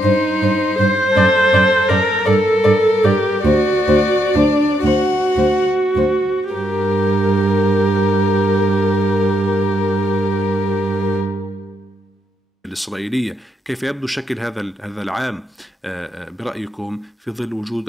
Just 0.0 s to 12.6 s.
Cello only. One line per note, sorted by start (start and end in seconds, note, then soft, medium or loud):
0.03 0.11 G2 soft
0.42 0.50 G2 soft
0.79 0.87 G2 soft
1.16 1.24 F#2 soft
1.53 1.61 F#2 soft
1.90 1.98 F#2 soft
2.27 2.35 G2 medium
2.65 2.73 G2 soft
3.04 3.12 G2 soft
3.45 3.53 D2 medium
3.88 3.96 D2 medium
4.35 4.43 D2 soft
4.84 4.92 D2 soft
5.37 5.45 D2 soft
5.96 6.04 D2 soft
6.54 11.16 G2 soft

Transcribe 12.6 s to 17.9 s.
الإسرائيلية، كيف يبدو شكل هذا هذا العام آه، برأيكم في ظل وجود